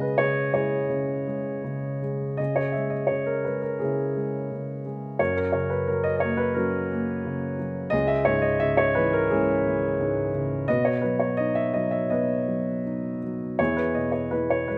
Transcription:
Already playing: C#3 G#3 G#4 D#5
0.01 B4
0.18 C#3 C#5
0.54 G#3 E4 G#4 C#5
0.90 C#3
1.27 G#3
1.64 C#3
2.02 G#3
2.37 C#3 G#4 D#5
2.56 C#5
2.72 E5
2.76 G#3
2.90 D#5
3.07 C#5
3.11 C#3
3.26 A#4
3.44 G#3 B4
3.62 A#4
3.79 C#3 C#4 E4 G#4
4.17 G#3
4.52 C#3
4.86 G#3
5.19 F#2 F#4 A#4 C#5
5.37 A#4
5.53 C#3 C#5
5.70 B4
5.88 F#3 A#4
6.04 D#5
6.16 C#5 D#5
6.23 A#3
6.37 B4
6.55 F#3 C#4 F#4 A#4
6.91 A#3
7.25 C#3
7.59 F#3
7.90 C#2 G#4 D#5
8.07 E5
8.25 G#2 C#5
8.42 D#5
8.60 C#3 E5
8.77 C#5
8.95 E3 B4
9.13 A#4
9.29 G#3 C#4 E4 G#4
9.66 E3
10.01 G#2
10.35 C#3
10.68 B2 F#4 B4 D#5
10.85 C#5
11.01 F#3 B4
11.20 C#5
11.37 D#4 D#5
11.55 E5
11.74 F#3 D#5
11.91 E5
12.10 B2 F#4 B4 D#5
12.48 F#3
12.86 D#4
13.24 F#3
13.59 E2 E4 G#4 C#5
13.77 B4
13.95 B2 D#5
14.12 C#5
14.31 E3 B4
14.50 C#5
14.68 G#3 B4

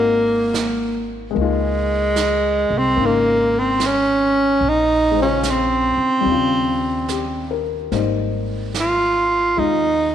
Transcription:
Already playing: G#1 A#3 C4 D#4 F#4
0.54 snare, hi-hat pedal
1.31 G#3 A#3
1.35 C#2 D#4, brush sweep
1.40 G#3 F4
2.16 snare, hi-hat pedal
2.70 C2
2.78 C4
2.96 G#1 C#3 A#3 D#4, brush sweep
3.06 A#3
3.59 C4
3.80 snare, hi-hat pedal
3.86 C#4
4.61 A#1, brush sweep
4.69 D#4
5.11 G#3
5.16 C#3 C5
5.22 C#4 F4
5.43 snare, hi-hat pedal
5.51 C4
5.97 muted upright bass stroke
6.21 G3 C4
6.25 D#2 C#3, brush sweep
6.31 F4
7.08 G4, snare, hi-hat pedal
7.51 A#4
7.92 G#1 G3 A#3 D#4 C5, brush sweep, snare
8.74 snare, hi-hat pedal
8.80 F4
9.57 D#2 G#3 D#4 F4, brush sweep

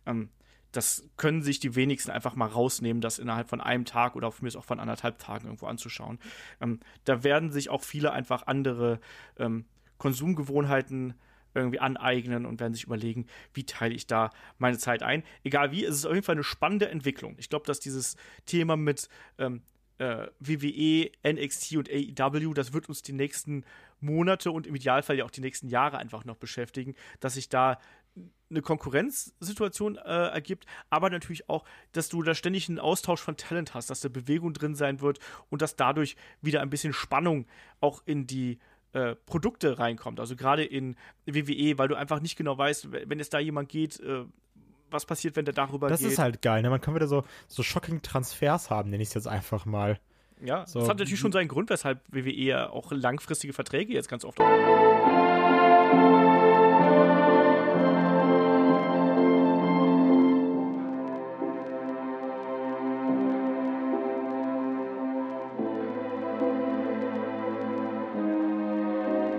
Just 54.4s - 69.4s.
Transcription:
Already playing: A1 A2 B2 A3 B3 E4 A4 A5
54.45 A5
54.64 B3 E4 A4 B5
54.85 A5
55.06 F1 F2 A3 C4 F4 F5 C6
55.28 A5
55.49 C4 F4 A4 C6
55.70 A5
55.92 F1 F2 A4 A5 C6
56.15 A5
56.35 C4 F4 A4 C6
56.60 A5
56.79 F1 F2 D4 D5
56.83 D5 C6
57.05 A5
57.27 C4 F4 A4 C6
57.52 A5
57.74 F1 F2 C4 C5 C6
57.97 A5
58.21 C4 F4 A4 C6
58.47 A5
58.67 F1 F2 C6
58.92 A5
59.16 C4 F4 A4 C6
59.38 A5
59.61 F1 F2 C6
59.86 A5
60.08 C4 F4 A4 C6
60.31 A5
60.53 C2 C3 G3 C4 C5
60.77 C4
60.98 E4
61.19 C4
61.41 G3 C4 E4 G4
61.62 C4
61.84 E4
62.04 C4
62.24 G3
62.47 C4
62.67 E4
62.89 C4
63.09 C2 G3
63.31 C4
63.52 E4
63.73 C4
63.92 G3 C4 E4 G4
64.13 C4
64.34 E4
64.55 C4
64.77 G3
64.98 C4
65.17 E4
65.39 C4
65.58 A2 A3 C4 B4
65.80 B3
66.02 C4
66.21 E4
66.40 C4 E4 B4
66.62 B3
66.83 A3
67.05 B3
67.26 C4
67.48 E4
67.70 C4
67.91 B3
68.14 G#2 G#3 D#4 C5
68.38 C4
68.60 D#4
68.82 F#4
69.05 D#4 F#4 C5
69.29 C4

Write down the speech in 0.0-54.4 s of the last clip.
Ähm, das können sich die wenigsten einfach mal rausnehmen, das innerhalb von einem Tag oder von mir ist auch von anderthalb Tagen irgendwo anzuschauen. Ähm, da werden sich auch viele einfach andere ähm, Konsumgewohnheiten irgendwie aneignen und werden sich überlegen, wie teile ich da meine Zeit ein. Egal wie, es ist auf jeden Fall eine spannende Entwicklung. Ich glaube, dass dieses Thema mit ähm, äh, WWE, NXT und AEW, das wird uns die nächsten Monate und im Idealfall ja auch die nächsten Jahre einfach noch beschäftigen, dass sich da eine Konkurrenzsituation äh, ergibt, aber natürlich auch, dass du da ständig einen Austausch von Talent hast, dass da Bewegung drin sein wird und dass dadurch wieder ein bisschen Spannung auch in die äh, Produkte reinkommt. Also gerade in WWE, weil du einfach nicht genau weißt, wenn es da jemand geht, äh, was passiert, wenn der darüber das geht. Das ist halt geil, ne? Man kann wieder so, so shocking Transfers haben, nenne ich es jetzt einfach mal. Ja, so. das hat natürlich schon seinen Grund, weshalb WWE ja auch langfristige Verträge jetzt ganz oft